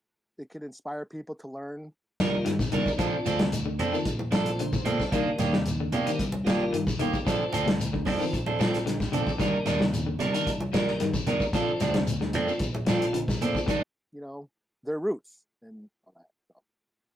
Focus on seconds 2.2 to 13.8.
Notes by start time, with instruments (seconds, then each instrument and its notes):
Already playing: fingered electric bass C2
2.20 tonewheel organ D#3 G3 A#3 F4, clean electric guitar F3 G3 D4 D#4 A#4, low conga, shekere
2.34 shekere
2.45 fingered electric bass G2, clean electric guitar D#3, snare, closed hi-hat
2.59 kick, snare, high conga, shekere
2.72 fingered electric bass C2, clean electric guitar D#3 G3 D4 D#4 A#4, closed hi-hat, high conga, low conga, shekere
2.86 tonewheel organ A#3 D4, kick, shekere
2.98 fingered electric bass A#1, clean electric guitar F3 C4 D4 A4, tonewheel organ F3 A3 C4 D4, kick, closed hi-hat, shekere
3.26 fingered electric bass D2, clean electric guitar F3 C4 D4 A4, closed hi-hat, high conga, low conga, shekere
3.39 clean electric guitar C3, snare, closed hi-hat, shekere
3.52 closed hi-hat, high conga, shekere
3.66 clean electric guitar D3
3.79 fingered electric bass F2, clean electric guitar F3 C4 D4 A4, closed hi-hat, high conga, low conga, shekere
3.93 clean electric guitar D#3, tonewheel organ F3 A3 C4 D4, shekere
4.05 fingered electric bass A#1, kick, closed hi-hat, shekere
4.19 high conga
4.31 clean electric guitar F3 D4 A4, tonewheel organ F3 A3 C4 D4, snare, closed hi-hat, shekere
4.46 closed hi-hat, shekere
4.59 clean electric guitar D3, tonewheel organ C5, closed hi-hat
4.73 kick, high conga, shekere
4.85 fingered electric bass A#2, clean electric guitar D3 F3 C4 D4 A4, tonewheel organ F5, closed hi-hat, low conga, shekere
5.00 tonewheel organ C4 D4, kick, snare, shekere
5.12 fingered electric bass C2, clean electric guitar D#3 A#3 D4, tonewheel organ D#3 G3 A#3 D4, muted clean electric guitar stroke, kick, closed hi-hat, shekere
5.27 muted fingered electric bass stroke
5.38 fingered electric bass D#2, clean electric guitar D#3 A#3 D4 G4, snare, closed hi-hat, high conga, low conga, shekere
5.53 clean electric guitar C3, snare, high conga, shekere
5.66 closed hi-hat, high conga, shekere
5.80 clean electric guitar D3
5.92 fingered electric bass C3, clean electric guitar D#3 A#3 D4 G4, closed hi-hat, high conga, low conga, shekere
6.06 tonewheel organ D#3 G3 A#3 C4, clean electric guitar D#3, closed hi-hat, shekere
6.19 fingered electric bass C2, kick, closed hi-hat, shekere
6.32 high conga
6.44 tonewheel organ D#3 G3 A#3 F4, clean electric guitar D#3 A#3 D4 G4, snare, closed hi-hat, shekere
6.61 shekere
6.73 fingered electric bass G2, clean electric guitar D#3, closed hi-hat
6.87 kick, high conga, shekere
6.99 fingered electric bass C2, clean electric guitar D#3 A#3 G4, closed hi-hat, low conga, shekere
7.13 tonewheel organ A#3 D4, kick, shekere
7.25 fingered electric bass A#1, tonewheel organ F3 A3 C4 D4, clean electric guitar F3 C4 D4 A4, kick, snare, closed hi-hat, shekere
7.52 fingered electric bass D2, clean electric guitar F3 C4 D4 A4, closed hi-hat, high conga, shekere
7.66 clean electric guitar C3, snare, closed hi-hat, shekere
7.80 closed hi-hat, shekere
7.93 clean electric guitar D3, kick
8.05 fingered electric bass F2, clean electric guitar F3 C4 D4 A4, kick, snare, open hi-hat, high conga, low conga, shekere
8.19 clean electric guitar D#3, tonewheel organ F3 A3 C4 D4, shekere
8.33 fingered electric bass A#1, kick, closed hi-hat, shekere
8.46 clean electric guitar C4 D4 A4, high conga
8.59 clean electric guitar F3 C4 D4 A4, tonewheel organ F3 A3 C4 D4, snare, closed hi-hat, low conga, shekere
8.74 snare, closed hi-hat, shekere
8.86 clean electric guitar D3, tonewheel organ G5, snare, closed hi-hat
9.00 kick, snare, high conga, shekere
9.12 fingered electric bass A#1, clean electric guitar D3 F3 C4 D4 A4, tonewheel organ D5, closed hi-hat, low conga, shekere
9.25 tonewheel organ C4 D4, kick, shekere
9.38 fingered electric bass C2, clean electric guitar D#3 G3 D4 D#4 A#4, tonewheel organ D#3 G3 A#3 D4, kick, snare, closed hi-hat, shekere
9.55 muted fingered electric bass stroke
9.66 fingered electric bass D#2, clean electric guitar G3 D4 D#4 A#4, snare, closed hi-hat, high conga, shekere
9.79 clean electric guitar C3, snare, high conga, shekere
9.93 closed hi-hat, high conga, shekere
10.07 clean electric guitar D3
10.19 fingered electric bass C3, clean electric guitar G3 D4 D#4 A#4, closed hi-hat, high conga, low conga, shekere
10.33 tonewheel organ D#3 G3 A#3 D4, clean electric guitar D#3 D4 D#4 A#4, closed hi-hat, shekere
10.47 fingered electric bass C2, kick, closed hi-hat, shekere
10.60 high conga
10.72 tonewheel organ D#3 G3 A#3 D4, clean electric guitar F3 G3 D4 D#4 A#4, snare, closed hi-hat, shekere
10.88 snare, shekere
11.00 fingered electric bass G2, clean electric guitar D#3, snare, closed hi-hat
11.14 kick, high conga, shekere
11.26 fingered electric bass C2, clean electric guitar D#3 G3 D4 D#4 A#4, closed hi-hat, low conga, shekere
11.39 tonewheel organ A#3 D4, muted fingered electric bass stroke, kick, shekere
11.53 fingered electric bass A#1, tonewheel organ F3 A3 C4 D4, clean electric guitar F3 C4 D4 A4, kick, snare, closed hi-hat, shekere
11.80 fingered electric bass D2, clean electric guitar F3 C4 D4, snare, closed hi-hat, high conga, shekere
11.94 clean electric guitar C3, snare, closed hi-hat, high conga
12.07 closed hi-hat, high conga, shekere
12.21 clean electric guitar D3, snare
12.33 fingered electric bass F2, clean electric guitar F3 C4 D4 A4, closed hi-hat, high conga, low conga, shekere
12.47 tonewheel organ F3 A3 C4 D4, muted clean electric guitar stroke, shekere
12.59 fingered electric bass A#1, kick, closed hi-hat, shekere
12.75 high conga
12.86 clean electric guitar F3 C4 D4 A4, tonewheel organ F3 A3 C4 F4, snare, closed hi-hat, shekere
13.02 closed hi-hat, shekere
13.13 clean electric guitar D3, closed hi-hat
13.28 kick, snare, high conga, shekere
13.41 fingered electric bass A#2, clean electric guitar F3 C4 D4 A4, closed hi-hat, high conga, low conga, shekere
13.55 tonewheel organ C4 F4, kick, shekere
13.66 fingered electric bass C2, clean electric guitar D#3 G3 D4 D#4, tonewheel organ D#3 G3 A#3 D4, muted clean electric guitar stroke, kick, closed hi-hat, shekere